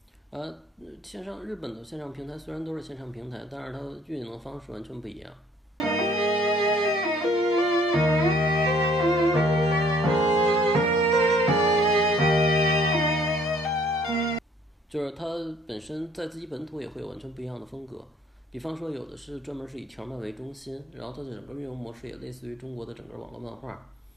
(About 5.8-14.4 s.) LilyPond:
<<
  \new Staff \with { instrumentName = "Violin" } { \time 3/4 \key ees \major \tempo 4 = 85 ees''2 bes'8 d''8 | ees''4 c''4 bes'8 d''8 | c''4 bes'8 c''8 d''8 ees''8~ | ees''2 g''8 f''8 | }
  \new Staff \with { instrumentName = "Cello" } { \time 3/4 \key ees \major ees'16 g'16 aes'4 g'16 ees'16 f'4 | ees'8 g'4 f'8 g'4 | aes'4 bes'4 aes'4 | g'4 ees'8 r4 bes8 | }
  \new Staff \with { instrumentName = "Grand piano" } { \time 3/4 \key ees \major <g, bes ees' bes'>2. | <ees, bes ees' bes'>2 <ees, bes ees' bes'>4 | <f, bes d' bes'>4 <f, bes d' bes'>4 <f, bes d' bes'>4 | <ees, bes ees' g'>2. | }
>>